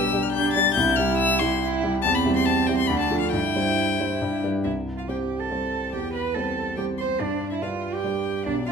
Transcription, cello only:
0.00 0.33 G4 medium
0.34 0.75 D4 medium
0.76 1.59 E4 loud
1.62 2.03 E4 medium
2.04 2.91 C4 loud
2.89 3.32 D4 medium
3.33 4.41 E4 medium
4.64 4.72 E4 medium
4.97 5.10 F4 medium
5.08 5.41 G4 medium
5.40 5.93 A4 medium
5.93 6.14 G4 medium
6.14 6.36 B4 medium
6.34 6.77 A4 medium
6.77 6.85 G4 medium
6.99 7.22 C5 medium
7.21 7.51 D4 medium
7.52 7.64 E4 medium
7.62 7.95 F4 medium
7.94 8.45 G4 medium
8.46 8.54 D4 medium
8.67 8.71 F4 medium

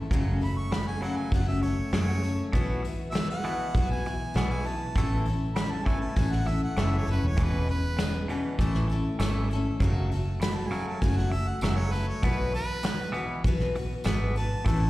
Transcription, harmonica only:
0.43 0.59 B5 medium
0.58 0.74 C#6 medium
0.72 0.86 B5 loud
0.88 1.04 G#5 medium
1.02 1.19 F#5 medium
1.17 1.31 G#5 medium
1.34 1.49 F#5 medium
1.48 1.62 E5 medium
1.63 1.92 C#5 medium
1.94 2.52 C#5 medium
3.11 3.27 E5 loud
3.30 3.88 F#5 loud
3.91 4.49 G#5 medium
4.51 4.67 G#5 medium
4.66 5.24 A5 loud
5.55 5.73 B5 loud
5.71 5.87 A5 medium
5.86 6.00 G#5 medium
6.01 6.17 A5 medium
6.16 6.33 G#5 medium
6.32 6.49 F#5 medium
6.48 6.62 E5 medium
6.64 6.81 F#5 medium
6.79 6.99 E5 medium
6.98 7.09 C#5 medium
7.11 7.29 B4 medium
7.27 7.45 C#5 medium
7.43 7.70 B4 medium
7.70 8.28 B4 medium
10.42 10.57 B5 loud
10.56 10.70 A5 loud
10.69 10.84 G#5 loud
10.88 11.03 A5 medium
11.01 11.19 G#5 medium
11.17 11.34 F#5 loud
11.32 11.50 E5 loud
11.48 11.62 F#5 medium
11.63 11.79 E5 medium
11.77 11.94 C#5 loud
11.92 12.09 B4 medium
12.08 12.26 C#5 medium
12.24 12.53 B4 medium
12.55 13.13 B4 loud
14.37 14.66 A5 loud
14.68 14.90 A5 loud

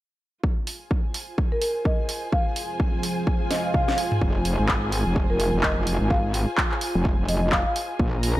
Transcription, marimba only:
1.52 1.58 A#4 medium
1.62 1.71 A#4 medium
1.85 2.06 D#5 medium
2.32 2.53 F5 medium
3.51 3.60 D#5 medium
3.65 3.71 D#5 medium
3.74 3.83 F5 medium
3.88 3.94 F5 medium
5.30 5.36 A#4 medium
5.40 5.49 A#4 medium
5.63 5.84 D#5 medium
6.10 6.31 F5 medium
7.29 7.38 D#5 medium
7.43 7.49 D#5 medium
7.52 7.61 F5 medium
7.66 7.72 F5 medium

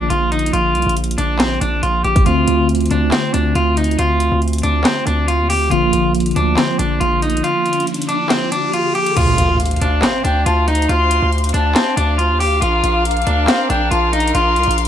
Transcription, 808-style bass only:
0.10 0.52 A#1 loud
0.53 0.77 A#1 loud
0.75 0.86 C2 loud
0.87 1.17 A#1 loud
1.18 1.60 A#1 loud
1.61 1.82 A#1 loud
1.83 2.04 A#1 loud
2.05 2.25 A#1 loud
2.26 2.47 D2 loud
2.48 2.89 D2 loud
2.91 3.12 D2 loud
3.34 3.55 D2 loud
3.55 3.97 D2 loud
3.99 4.30 D2 loud
4.32 4.62 D2 loud
4.63 4.84 D2 loud
5.07 5.41 D2 loud
5.40 5.57 D#2 loud
5.56 5.71 D2 loud
5.71 5.92 A#1 loud
5.93 6.34 A#1 loud
6.36 6.57 D2 loud
6.79 7.00 A#1 loud
7.01 7.42 A#1 loud
9.17 9.37 D2 loud
9.38 9.80 D2 loud
9.81 10.02 D2 loud
10.25 10.45 D2 loud
10.46 10.88 D2 loud
10.89 11.21 D2 loud
11.22 11.53 D2 loud
11.54 11.75 D2 loud
11.97 12.32 D2 loud
12.30 12.48 D#2 loud
12.46 12.61 D2 loud
12.62 12.83 A#1 loud
12.84 13.25 A#1 loud
13.27 13.47 D2 loud
13.70 13.91 A#1 loud
13.92 14.33 A#1 loud
14.35 14.58 A#1 loud
14.56 14.67 C2 loud
14.68 14.87 A#1 loud

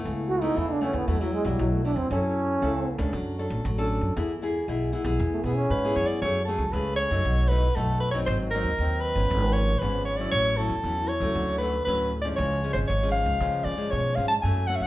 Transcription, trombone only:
0.28 0.43 F#4 medium
0.42 0.58 D#4 medium
0.57 0.73 E4 medium
0.71 0.84 D4 medium
0.82 0.97 C#4 medium
0.95 1.11 B3 medium
1.09 1.24 A3 medium
1.22 1.34 F#3 medium
1.33 1.48 G#3 loud
1.46 1.62 G3 medium
1.60 1.74 F#3 medium
1.73 1.86 A3 medium
1.84 1.98 D4 loud
1.97 2.10 C4 loud
2.11 3.10 C#4 loud
5.33 5.45 A3 medium
5.44 5.56 B3 loud
5.55 6.08 C#4 medium

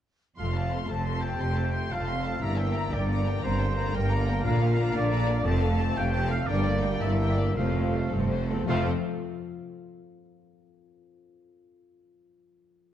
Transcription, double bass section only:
0.39 0.84 F1 soft
0.90 1.35 F1 soft
1.40 1.85 F1 medium
1.91 2.36 F1 medium
2.42 2.87 G1 medium
2.92 3.37 G1 medium
3.43 3.88 G1 medium
3.94 4.39 G1 medium
4.45 4.90 A#1 medium
4.95 5.40 A#1 medium
5.46 5.92 F1 medium
5.97 6.43 F1 medium
6.48 6.96 G1 medium
7.01 7.50 G1 medium
7.56 8.05 F1 medium
8.13 8.62 F1 medium
8.67 8.87 F1 medium

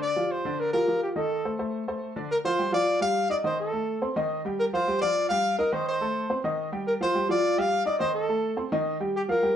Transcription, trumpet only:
0.02 0.33 D5 loud
0.31 0.61 C5 medium
0.60 0.73 A#4 medium
0.73 1.00 A#4 loud
1.03 1.09 G4 medium
1.17 1.57 A4 medium
2.31 2.38 A#4 medium
2.45 2.71 C5 loud
2.74 3.00 D5 loud
3.02 3.29 F5 loud
3.31 3.37 D5 loud
3.46 3.58 C5 loud
3.60 4.12 A4 medium
4.59 4.66 A#4 medium
4.74 5.00 C5 loud
5.02 5.28 D5 loud
5.29 5.56 F5 loud
5.58 5.74 A#4 medium
5.73 5.87 C5 medium
5.88 6.40 C5 loud
6.87 6.93 A#4 medium
7.02 7.28 C5 loud
7.31 7.61 D5 loud
7.59 7.85 F5 loud
7.86 7.99 D5 loud
7.99 8.13 C5 loud
8.14 8.67 A4 medium
9.16 9.22 G4 medium
9.30 9.55 A#4 medium

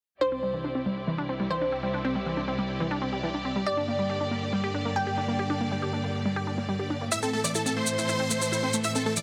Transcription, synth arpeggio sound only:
0.21 0.24 D4 medium
0.32 0.37 C4 medium
0.43 0.46 G3 medium
0.54 0.59 E3 medium
0.64 0.70 D4 medium
0.75 0.78 C4 medium
0.86 0.89 G3 medium
1.07 1.15 E3 loud
1.18 1.23 D4 medium
1.29 1.32 C4 medium
1.40 1.45 G3 medium
1.51 1.56 E3 medium
1.61 1.65 D4 medium
1.72 1.75 C4 medium
1.83 1.86 G3 medium
1.94 1.97 D4 medium
2.05 2.10 C4 loud
2.15 2.19 G3 medium
2.26 2.31 E3 medium
2.37 2.42 D4 medium
2.48 2.51 C4 medium
2.59 2.62 G3 medium
2.80 2.88 E3 loud
2.91 2.96 D4 medium
3.02 3.05 C4 medium
3.13 3.18 G3 medium
3.23 3.29 E3 medium
3.34 3.37 D4 medium
3.45 3.48 C4 medium
3.56 3.59 G3 medium
3.66 3.70 G4 medium
3.77 3.83 D4 loud
3.88 3.91 A#3 medium
3.99 4.04 G3 medium
4.10 4.15 G4 medium
4.20 4.24 D4 medium
4.31 4.34 A#3 medium
4.53 4.61 G3 loud
4.64 4.69 G4 medium
4.74 4.78 D4 medium
4.85 4.90 A#3 medium
4.96 5.01 G3 medium
5.07 5.10 G4 medium
5.18 5.21 D4 medium
5.28 5.31 A#3 medium
5.39 5.42 G4 medium
5.50 5.55 D4 loud
5.61 5.64 A#3 medium
5.71 5.77 G3 medium
5.82 5.88 G4 medium
5.93 5.96 D4 medium
6.04 6.07 A#3 medium
6.25 6.33 G3 loud
6.36 6.41 G4 loud
6.47 6.50 D4 medium
6.58 6.63 A#3 medium
6.69 6.74 G3 medium
6.79 6.83 G4 medium
6.90 6.93 D4 medium
7.01 7.04 A#3 medium
7.12 7.15 E4 medium
7.23 7.28 C4 medium
7.33 7.37 A3 medium
7.44 7.49 E3 medium
7.55 7.60 E4 medium
7.66 7.69 C4 medium
7.77 7.80 A3 medium
7.98 8.06 E3 loud
8.09 8.14 E4 loud
8.20 8.23 C4 medium
8.31 8.36 A3 medium
8.41 8.47 E3 medium
8.52 8.55 E4 medium
8.63 8.66 C4 medium
8.74 8.77 A3 medium
8.85 8.88 E4 medium
8.95 9.01 C4 loud
9.06 9.09 A3 medium
9.17 9.22 E3 medium

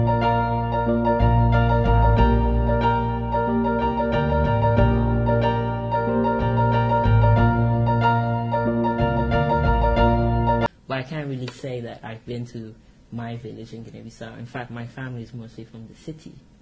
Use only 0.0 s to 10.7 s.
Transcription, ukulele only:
0.07 0.21 A#4 soft
0.07 0.22 D5 soft
0.07 0.22 A#5 soft
0.21 0.73 A#4 medium
0.21 0.72 D5 medium
0.21 0.72 F5 medium
0.21 0.71 A#5 medium
0.72 1.06 A#4 soft
0.72 1.05 D5 soft
0.72 1.03 A#5 soft
1.05 1.19 A#4 soft
1.05 1.20 D5 soft
1.05 1.20 A#5 medium
1.19 1.52 A#4 medium
1.19 1.53 D5 medium
1.19 1.51 F5 medium
1.19 1.53 A#5 medium
1.52 1.70 A#4 medium
1.52 1.70 D5 medium
1.52 1.70 F5 medium
1.52 1.68 A#5 medium
1.69 1.84 A#4 soft
1.69 1.85 D5 soft
1.69 1.84 A#5 medium
1.84 2.03 A#4 medium
1.84 2.03 D5 medium
1.84 2.02 F5 medium
1.84 2.01 A#5 medium
2.02 2.16 A#4 soft
2.02 2.17 D5 soft
2.02 2.17 A#5 soft
2.16 2.68 A#4 medium
2.16 2.67 D5 medium
2.16 2.67 G5 medium
2.16 2.66 A#5 medium
2.67 2.81 A#4 soft
2.67 2.81 D5 soft
2.67 2.82 A#5 soft
2.81 3.32 A#4 medium
2.81 3.33 D5 medium
2.81 3.32 G5 medium
2.81 3.31 A#5 medium
3.32 3.66 A#4 soft
3.32 3.65 D5 soft
3.32 3.63 A#5 soft
3.64 3.79 A#4 soft
3.64 3.80 D5 soft
3.64 3.79 A#5 soft
3.79 3.98 A#4 medium
3.79 3.98 D5 medium
3.79 3.97 G5 medium
3.79 3.96 A#5 medium
3.97 4.11 A#4 soft
3.97 4.12 D5 soft
3.97 4.12 A#5 soft
4.12 4.30 A#4 medium
4.12 4.30 D5 medium
4.12 4.30 G5 medium
4.12 4.28 A#5 medium
4.29 4.44 A#4 soft
4.29 4.45 D5 medium
4.29 4.44 A#5 medium
4.44 4.63 A#4 medium
4.44 4.62 D5 medium
4.44 4.62 G5 medium
4.44 4.61 A#5 medium
4.62 4.76 A#4 soft
4.62 4.77 D5 soft
4.62 4.77 A#5 medium
4.76 5.28 A#4 medium
4.76 5.27 D5 medium
4.76 5.27 G5 medium
4.76 5.25 A#5 medium
5.26 5.41 A#4 soft
5.26 5.42 D5 soft
5.26 5.42 A#5 soft
5.41 5.93 A#4 medium
5.41 5.92 D5 medium
5.41 5.92 G5 medium
5.41 5.90 A#5 medium
5.92 6.26 A#4 soft
5.92 6.25 D5 soft
5.92 6.23 A#5 soft
6.24 6.39 A#4 soft
6.24 6.40 D5 soft
6.24 6.39 A#5 soft
6.39 6.58 A#4 medium
6.39 6.57 D5 medium
6.39 6.57 G5 medium
6.39 6.56 A#5 medium
6.57 6.72 A#4 soft
6.57 6.72 D5 soft
6.57 6.72 A#5 soft
6.72 6.90 A#4 medium
6.72 6.90 D5 medium
6.72 6.90 G5 medium
6.72 6.88 A#5 medium
6.89 7.04 A#4 soft
6.89 7.05 D5 soft
6.89 7.04 A#5 medium
7.04 7.23 A#4 medium
7.04 7.22 D5 medium
7.04 7.22 G5 medium
7.04 7.20 A#5 medium
7.22 7.36 A#4 soft
7.22 7.37 D5 soft
7.22 7.37 A#5 medium
7.36 7.87 A#4 medium
7.36 7.87 D5 medium
7.36 7.87 F5 medium
7.36 7.85 A#5 medium
7.86 8.01 A#4 soft
7.86 8.02 D5 soft
7.86 8.02 A#5 soft
8.01 8.52 A#4 medium
8.01 8.52 D5 medium
8.01 8.52 F5 medium
8.01 8.50 A#5 medium
8.52 8.86 A#4 soft
8.52 8.85 D5 soft
8.52 8.83 A#5 soft
8.84 8.98 A#4 soft
8.84 8.99 D5 soft
8.84 8.99 A#5 medium
8.98 9.17 A#4 medium
8.98 9.17 D5 medium
8.98 9.17 F5 medium
8.98 9.15 A#5 medium
9.17 9.31 A#4 soft
9.17 9.32 D5 soft
9.17 9.32 A#5 soft
9.31 9.50 A#4 medium
9.31 9.50 D5 medium
9.31 9.49 F5 medium
9.31 9.48 A#5 medium
9.49 9.63 A#4 soft
9.49 9.65 D5 soft
9.49 9.64 A#5 medium
9.63 9.82 A#4 medium
9.63 9.82 D5 medium
9.63 9.82 F5 medium
9.63 9.80 A#5 medium
9.81 9.96 A#4 soft
9.81 9.96 D5 soft
9.81 9.96 A#5 medium
9.96 10.47 A#4 medium
9.96 10.47 D5 medium
9.96 10.47 F5 medium
9.96 10.46 A#5 medium
10.47 10.61 A#4 soft
10.47 10.61 D5 soft
10.47 10.62 A#5 medium
10.61 10.66 A#4 medium
10.61 10.66 D5 medium
10.61 10.66 F5 medium

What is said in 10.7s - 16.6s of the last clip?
but I can't really say that I've been to my village in Guinea-Bissau. In fact, my family is mostly from the city,